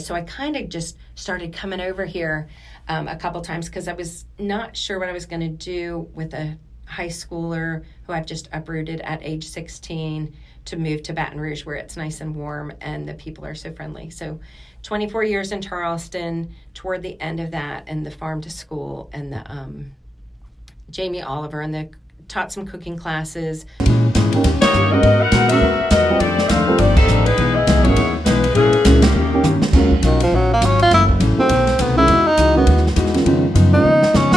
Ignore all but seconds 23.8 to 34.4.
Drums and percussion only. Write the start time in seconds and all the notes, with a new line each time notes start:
23.86 kick, ride
24.15 kick, snare, hi-hat pedal, ride
24.32 ride
24.44 kick, snare, ride
24.62 snare, ride
24.73 hi-hat pedal
25.03 kick, ride
25.32 kick, snare, hi-hat pedal, ride
25.49 ride
25.62 kick
25.90 kick, snare, hi-hat pedal, ride
26.20 kick, ride
26.39 snare
26.49 kick, snare, hi-hat pedal, ride
26.78 kick, ride
26.97 kick, crash
27.08 hi-hat pedal
27.26 ride
27.38 kick, ride
27.67 kick, snare, hi-hat pedal, ride
27.85 ride
27.96 kick, ride
28.26 kick, snare, hi-hat pedal, ride
28.44 ride
28.55 kick, ride
28.73 ride
28.85 kick, snare, hi-hat pedal, ride
29.02 snare, ride
29.43 hi-hat pedal, mid tom
29.62 snare
29.73 kick, snare, crash
29.91 kick
30.03 kick, hi-hat pedal, ride
30.20 ride
30.32 kick
30.62 kick, hi-hat pedal, ride
30.79 ride
30.91 kick, snare, ride
31.09 kick
31.20 kick, hi-hat pedal, ride
31.49 kick, ride
31.67 snare, ride
31.79 kick, hi-hat pedal, ride
32.08 kick, ride
32.37 kick, hi-hat pedal, ride
32.67 kick, ride
32.77 snare
32.87 snare
32.96 kick, hi-hat pedal, ride
33.06 snare
33.14 snare, ride
33.26 kick, ride
33.55 kick, hi-hat pedal, ride
34.03 snare
34.14 snare, hi-hat pedal
34.32 snare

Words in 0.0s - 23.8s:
So I kind of just started coming over here um, a couple times because I was not sure what I was going to do with a high schooler who I've just uprooted at age 16 to move to Baton Rouge where it's nice and warm and the people are so friendly. So 24 years in Charleston, toward the end of that, and the farm to school and the um, Jamie Oliver and the taught some cooking classes,